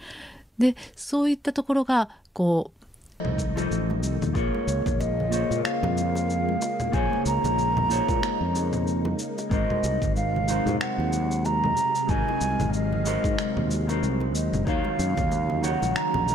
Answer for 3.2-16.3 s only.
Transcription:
Already playing: string machine D#3 A3 D#4, clean electric guitar F3 F4 A4 C5 D#5, flute D#5
3.25 fretless electric bass C2, low conga
3.38 kick, high conga, cabasa
3.55 clean electric guitar F3 F4 A4 C5 D#5, high bongo, cabasa
3.71 fretless electric bass A1, cabasa
3.90 high bongo, high conga
4.03 fretless electric bass C2, cabasa
4.21 fretless electric bass D#2, low conga, cabasa
4.33 fretless electric bass A#1, string machine C#3 G#3 A#3 F4, clean electric guitar A#3 F4 G#4 A#4 C#5, flute C#5, kick, cabasa
4.54 high bongo, high conga
4.67 fretless electric bass C#2, cabasa
4.86 fretless electric bass A#1, kick, low conga, cabasa
5.00 flute D#5, high bongo, high conga, cabasa
5.20 low conga
5.31 clean electric guitar A#3 F4 G#4 C5 C#5, high bongo, cabasa
5.51 fretless electric bass A#2, high conga, cabasa
5.64 flute F5, finger snap, cabasa
5.83 fretless electric bass F2, high bongo, low conga
5.97 high conga, cabasa
6.15 high bongo, cabasa
6.30 cabasa
6.49 high conga
6.62 high bongo, cabasa
6.80 low conga, cabasa
6.92 fretless electric bass A#1, clean electric guitar A#3 F4 G#4 C5 C#5, string machine D#4, flute G#5, kick, high bongo, cabasa
7.13 high conga
7.26 fretless electric bass C#2, flute A#5, cabasa
7.44 fretless electric bass A#1, high bongo, low conga, cabasa
7.58 high conga, cabasa
7.77 high bongo, low conga
7.89 clean electric guitar A#3 F4 G#4 C5 C#5, cabasa
8.09 fretless electric bass A#2, kick, high conga, cabasa
8.23 finger snap, high bongo, cabasa
8.41 fretless electric bass F2
8.55 high bongo, high conga, cabasa
8.73 low conga, cabasa
8.87 cabasa
9.05 high bongo, high conga
9.19 cabasa
9.38 high bongo, cabasa
9.50 fretless electric bass G#1, string machine C3 F#3 G#3, clean electric guitar G#3 D#4 F#4 A#4 C5, flute D#5, kick, cabasa
9.70 high conga, low conga
9.84 fretless electric bass C2, high bongo, cabasa
10.02 fretless electric bass G#1, kick, low conga, cabasa
10.16 flute F5, high bongo, high conga, cabasa
10.36 low conga
10.47 clean electric guitar G#3 D#4 F#4 A#4 C5, cabasa
10.66 fretless electric bass G#2, high bongo, high conga, low conga, cabasa
10.81 flute F#5, finger snap, cabasa
10.98 fretless electric bass D#2, high bongo
11.13 high conga, cabasa
11.31 cabasa
11.45 flute A#5, high bongo, cabasa
11.64 high conga, low conga
11.77 high bongo, cabasa
11.95 cabasa
12.07 fretless electric bass G#1, clean electric guitar G#3 D#4 F#4 A#4 D#5, string machine F5, flute G#5, kick, cabasa
12.28 high bongo, high conga
12.41 fretless electric bass C2, cabasa
12.60 fretless electric bass G#1, high bongo, low conga, cabasa
12.73 flute D#5, high conga, cabasa
12.93 low conga
13.04 clean electric guitar G#3 D#4 F#4 A#4 C5, high bongo, cabasa
13.24 fretless electric bass G#2, kick, high conga, cabasa
13.38 finger snap, high bongo, cabasa
13.57 fretless electric bass D#2, low conga
13.71 high conga, cabasa
13.87 clean electric guitar G#3 D#4 F#4 A#4 C5, high bongo, cabasa
14.03 fretless electric bass C2, cabasa
14.20 high bongo, high conga
14.35 fretless electric bass D#2, flute D#5, cabasa
14.53 fretless electric bass F#1, low conga, cabasa
14.65 fretless electric bass D#2, string machine C#3 A#3 D#4, clean electric guitar D#3 D#4 F#4 C#5 F5, flute F5, kick, cabasa
14.84 high bongo, high conga
14.99 fretless electric bass F#2, cabasa
15.17 fretless electric bass D#2, kick, low conga, cabasa
15.31 high bongo, high conga, cabasa
15.50 low conga
15.61 clean electric guitar D#3 D#4 F#4 C#5 F#5, flute F#5, high bongo, cabasa
15.82 fretless electric bass A#1, high conga, cabasa
15.96 flute A#5, finger snap, cabasa
16.14 fretless electric bass A#1, high bongo, low conga
16.28 high conga, cabasa

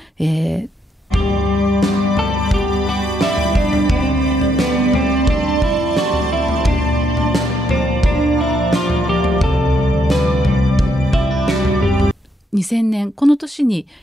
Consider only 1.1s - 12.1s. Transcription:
Already playing: clean electric guitar G3 C4 D4, ambient pad G3 D5
1.13 clean electric guitar G2 G4, ambient pad B5 D6, kick, floor tom
1.48 clean electric guitar G3
1.82 clean electric guitar B3, snare
2.17 clean electric guitar G3 A4, floor tom
2.51 clean electric guitar B3 G4, kick, floor tom
2.86 clean electric guitar D4 F#4
3.20 clean electric guitar G3 E4, snare
3.37 floor tom
3.55 clean electric guitar B3 D4, kick
3.73 floor tom
3.89 clean electric guitar D3 C4, ambient pad A5 C6, kick, floor tom
4.24 clean electric guitar A3
4.41 floor tom
4.59 clean electric guitar B3, snare
4.93 clean electric guitar A3 C4, floor tom
5.27 clean electric guitar C4 D4, kick, floor tom
5.62 clean electric guitar E4, kick
5.97 clean electric guitar A3 F#4, snare
6.13 floor tom
6.32 clean electric guitar C4 E4
6.48 floor tom
6.65 clean electric guitar A#2 D4, ambient pad F3 A#5 D6, kick, floor tom
7.00 clean electric guitar F3
7.17 floor tom
7.35 clean electric guitar A#3, snare
7.69 clean electric guitar F3 C4, floor tom
8.03 clean electric guitar A#3 D4, kick, floor tom
8.38 clean electric guitar D4 E4
8.73 clean electric guitar F3 F4, snare
8.90 floor tom
9.07 clean electric guitar A#3 G4
9.24 floor tom
9.41 picked electric bass C2, clean electric guitar C3 A4, ambient pad G3, kick, floor tom
9.76 clean electric guitar G3
9.93 picked electric bass D2
10.10 clean electric guitar C4 B4, snare
10.45 picked electric bass C2, clean electric guitar G3, floor tom
10.79 picked electric bass C2, clean electric guitar C4, kick, floor tom
11.13 clean electric guitar C4 E4, kick
11.31 clean electric guitar D4
11.48 clean electric guitar G3 F#4, snare
11.65 floor tom
11.82 picked electric bass F#1, clean electric guitar C4 G4
12.00 floor tom

